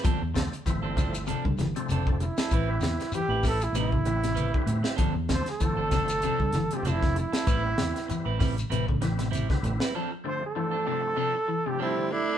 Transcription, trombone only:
X:1
M:4/4
L:1/16
Q:"Swing 16ths" 1/4=97
K:Gmix
V:1 name="Trombone"
z12 z2 E2- | E4 G2 A E E8 | z2 c A8 G E2 E2- | E6 z8 z2 |
z2 c A8 G E2 E2 |]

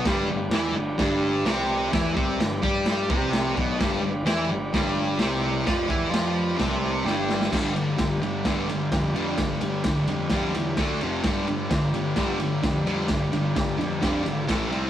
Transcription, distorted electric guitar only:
X:1
M:4/4
L:1/8
Q:1/4=129
K:Gmix
V:1 name="Distorted electric guitar" clef=bass
[G,,G,] G,, [E,E] G,, [G,,G,]2 [C,C]2 | [E,E] [C,C] G,, [G,G]2 [C,C]2 [B,,B,] | [G,,G,] G,, [E,E] G,, [G,,G,]2 [C,C]2 | [F,F] [E,E] [F,F]2 [C,C]2 [G,,G,]2 |
[G,,D,G,] [G,,D,] [G,,D,] [G,,D,] [G,,D,G,] [G,,D,] [G,,D,] [G,,D,G,] | [G,,D,] [G,,D,] [G,,D,] [G,,D,] [G,,D,G,] [G,,D,] [D,A,D] [F,,C,F,] | [G,,D,G,] [G,,D,] [G,,D,] [G,,D,] [G,,D,G,] [G,,D,] [G,,D,] [G,,D,G,] | [G,,D,] [G,,D,] [G,,D,] [G,,D,] [G,,D,G,] [G,,D,] [A,,E,A,] [C,G,C] |]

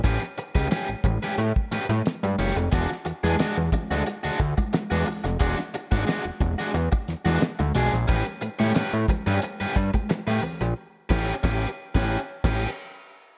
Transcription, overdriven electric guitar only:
X:1
M:4/4
L:1/16
Q:1/4=90
K:A
V:1 name="Overdriven electric guitar"
[C=GB] z2 [CGB] [CGB] z2 [CGB] z2 [CGB] z3 [CGc] z | [G,DF] z2 [G,DG] [G,DF] z2 [G,DF] z [G,DF] z3 [G,DF] z2 | [G,DF] z2 [G,DF] [G,DF] z2 [G,DF] z3 [G,DF] z2 [G,DG] z | [C=GB] z2 [CGc] [CGB] z2 [CGB] z [CGB] z3 [CGB] z2 |
z2 [C=GB]2 [CGB]2 z [CGB]2 z [CGB]2 z4 |]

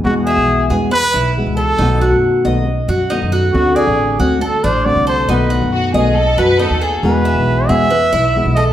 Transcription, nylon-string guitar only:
X:1
M:4/4
L:1/8
Q:1/4=137
K:E
V:1 name="Nylon-string guitar"
[B,,E,G,B,F]3 [E,G,B,F] z2 [E,G,B,F]2 | [B,,D,A,B,F]3 [D,A,B,F] z2 [D,A,B,F]2 | [=D,A,=CF]3 [A,CF] z2 [D,A,CF]2 | [B,,D,A,B,F]3 [D,A,B,F] z2 [D,A,B,F]2 |
[B,,E,G,B,F]3 [E,G,B,F] z2 [E,G,B,F]2 |]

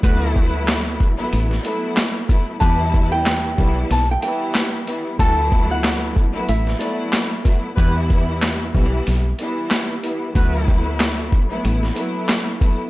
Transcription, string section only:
X:1
M:4/4
L:1/16
Q:"Swing 16ths" 1/4=93
K:Dmix
V:1 name="String section"
[F,A,B,E]6 z [F,A,B,E]2 z [F,A,B,E]4 [F,A,B,E]2 | [E,G,B,E]6 [E,G,B,E]3 z [E,G,B,E]4 [E,G,B,E]2 | [F,A,B,E]6 z [F,A,B,E]2 z [F,A,B,E]4 [F,A,B,E]2 | [E,G,B,E]6 [E,G,B,E]3 z [E,G,B,E]4 [E,G,B,E]2 |
[F,A,B,E]6 z [F,A,B,E]2 z [F,A,B,E]4 [F,A,B,E]2 |]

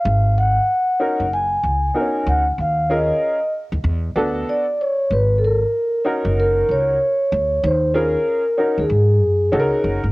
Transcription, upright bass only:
X:1
M:4/4
L:1/16
Q:"Swing 16ths" 1/4=95
K:G#dor
V:1 name="Upright bass" clef=bass
G,,,4 z3 F,,,3 C,,2 z2 =D,,2 | D,,4 z3 D,, =E,,2 =D,,2 z4 | G,,,4 z3 F,,,3 C,,2 z2 =D,,2 | D,,4 z3 D,, G,,2 F,,2 C,, z F,,, =G,,, |]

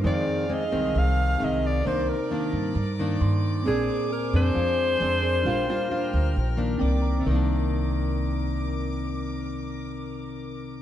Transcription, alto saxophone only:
X:1
M:4/4
L:1/8
Q:1/4=133
K:Cm
V:1 name="Alto saxophone"
d2 e2 f2 e d | c B4 z3 | A2 B c4- c- | c6 z2 |
z8 | z8 |]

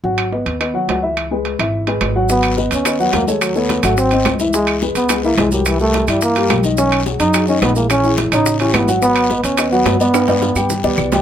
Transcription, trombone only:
X:1
M:4/4
L:1/8
Q:1/4=214
K:G#m
V:1 name="Trombone"
z8 | z8 | B,2 z C2 B, A, G, | F, B,2 =A, ^B,3 z |
G,2 z B,2 A, G, F, | E, =A,2 =G, ^A,3 z | C2 z D2 C B, A, | C2 z D2 C B, z |
B,3 C2 B,2 B,- | B,4- B, =G,2 G, |]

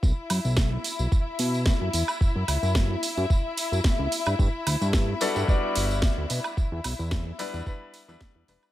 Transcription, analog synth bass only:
X:1
M:4/4
L:1/16
Q:"Swing 16ths" 1/4=110
K:Bm
V:1 name="Analog synth bass" clef=bass
B,,, z F,, B,,,2 z2 B,,, z2 B,,2 z F,, E,, z | F,, F,, C,, F,,2 z2 F,, z3 F,, z C,, z G,, | G,, z D,, G,,2 z2 G,, z2 G,,,2 z D,, B,, z | E,, E,, B,,, E,,2 z2 E,, z3 E,, z E,, E,,, z |]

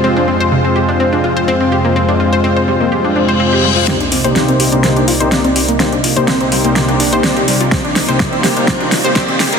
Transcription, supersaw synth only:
X:1
M:4/4
L:1/16
Q:1/4=125
K:Cm
V:1 name="Supersaw synth"
[A,CFc]16- | [A,CFc]16 | [C,B,EGc] z2 [C,B,EGc]4 [C,B,EGc]3 z [C,B,EGc] [C,B,EGd] z3 | [C,B,EGc] z2 [C,B,EGc]4 [C,B,EGc]3 z [C,B,EGc] [C,B,EGd] z3 |
[C,B,EGc] z2 [C,B,EGc]4 [C,B,EGc]3 z [C,B,EGc] [EGd] z3 |]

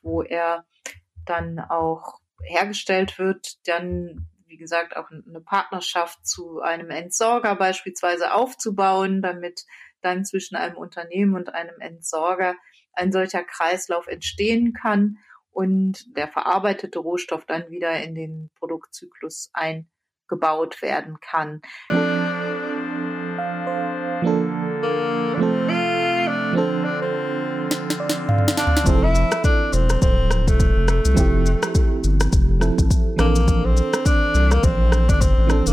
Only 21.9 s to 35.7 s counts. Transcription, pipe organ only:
X:1
M:4/4
L:1/8
Q:"Swing 16ths" 1/4=104
K:F
V:1 name="Pipe organ"
c8 | A4 F4- | F8 | z8 |
z8 | z8 |]
V:2 name="Pipe organ" clef=bass
[F,D]8 | [D,B,]4 [C,A,]4 | [D,C]8 | z8 |
z8 | z8 |]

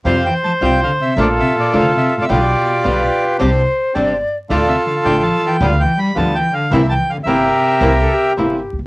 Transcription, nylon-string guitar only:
X:1
M:4/4
L:1/8
Q:1/4=108
K:F
V:1 name="Nylon-string guitar"
[F,G,CF] z [F,G,CF] z [F,A,DF] z [F,A,DF] z | [=B,,D,G,=B,F] z [B,,D,G,B,F] z [C,G,CDG] z [C,G,CDG] z | [D,A,DF] z [D,A,DF] z [D,G,=B,F] z [D,G,B,F] z | [C,E,B,CE] z [C,E,B,CE] z [C,E,B,CE] z [C,E,B,CE] z |]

